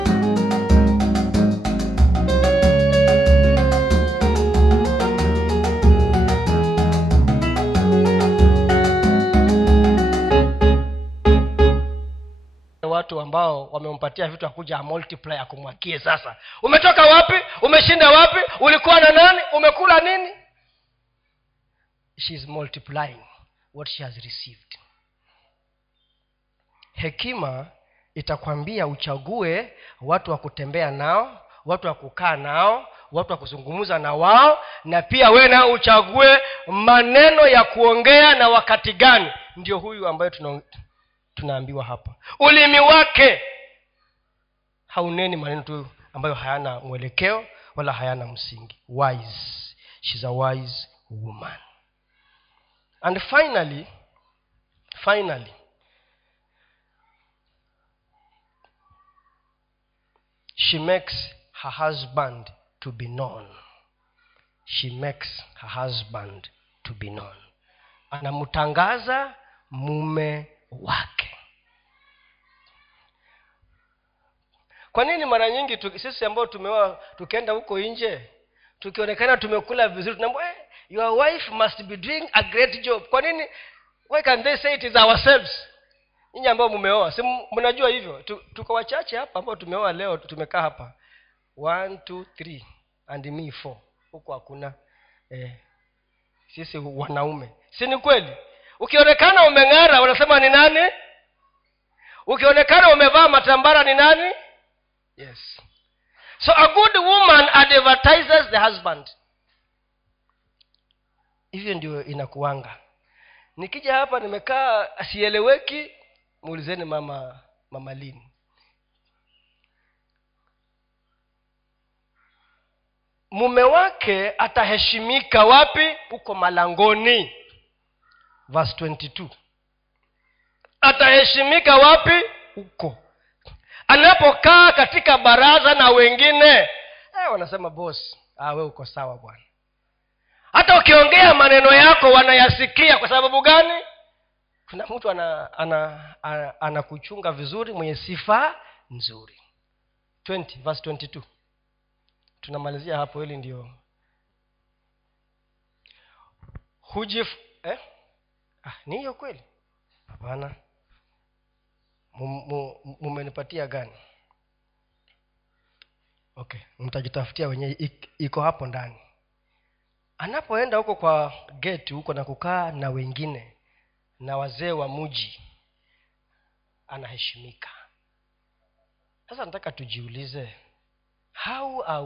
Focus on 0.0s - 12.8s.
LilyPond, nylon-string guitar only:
\new Staff \with { instrumentName = "Nylon-string guitar" } { \time 4/4 \key des \major \tempo 4 = 94 << { <ges c' ees'>16 <ges c' ees'>8. <ges c' ees'>16 r16 <ges c' ees'>8 <ges c' ees'>16 r16 <ges c' ees'>8 r16 <ges c' ees'>8. | <aes f'>8 r16 <aes c' f'>8 <aes c' f'>8. <aes bes f'>8 <aes bes f'>8 r16 <aes bes f'>8 <ges bes f'>16~ | <ges bes f'>16 <ges bes f'>8. <ges bes f'>8 <ges bes f'>16 r16 <gis b dis'>8 <gis b dis'>8. <gis b dis'>8. | <des' ges' aes'>16 <des' ges' aes'>8. <des' ges' aes'>8 <des' ges' aes'>16 r16 <ges c' ees'>16 r16 <ges c' ees'>8. <ges c' ees'>8. |
<aes c' des'>8 <aes c' des'>8 r8 <aes c' des'>8 <aes c' des'>8 r4. | } \\ { aes,4 ees4 aes,4 ees4 | des4 aes,4 d4 d4 | ees4 bes,4 e4 b,4 | ges4 des4 aes,4 ees4 |
r1 | } >> }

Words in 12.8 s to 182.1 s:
watu ambao wamempatia vitu akuja multiply akumwakie sasa. Umetoka wapi? Umeshinda wapi? Ulikuwa na nani? Umekula nini she is multiplying what she has received. Hekima itakwambia uchague watu wa kutembea nao watu wa kukaa nao watu wa kuzungumza na wao na pia we nao uchague maneno ya kuongea na wakati gani. Ndio huyu ambayo tuna, tunaambiwa hapa. Ulimi wake hauneni maneno tu ambayo hayana mwelekeo wala hayana msingi. Wise. She's a wise woman and finally finally she makes her husband to be known. She makes her husband to be known. Anamtangaza mume wake. Kwa nini mara nyingi tu, sisi ambao tumewa tukienda huko nje tukionekana tumekula vizuri tunaambia eh, your wife must be doing a great job. Kwa nini? Why can they say it is ourselves? Nyinyi ambao mumeoa si mnajua hivyo? Tuko wachache hapa ambao tumeoa leo tumekaa hapa. One two three and me four. Huku hakuna eh, sisi wanaume. Si ni kweli? Ukionekana umeng'ara unasema ni nani? Ukionekana umevaa matambara ni nani? Yes so a good woman advertises the husband. Hivyo ndio inakuanga. Nikija hapa nimekaa asieleweki muulizeni mama mama lini mume wake ataheshimika wapi? Huko malangoni. Verse 22 ataheshimika wapi? Huko anapokaa katika baraza na wengine eh, wanasema bos ah, we uko sawa bwana. Hata ukiongea maneno yako wanayasikia. Kwa sababu gani? Kuna mtu ana anakuchunga ana, ana, ana vizuri mwenye sifa nzuri. 20 verse 22 tunamalizia hapo hili ndio. Hujif eh? ah, ni hiyo kweli? Hapana mumenipatia gani? Okay mtajitafutia wenyewe iko hapo ndani. Anapoenda huko kwa geti huko na kukaa na wengine na wazee wa muji anaheshimika. Sasa nataka tujiulize how are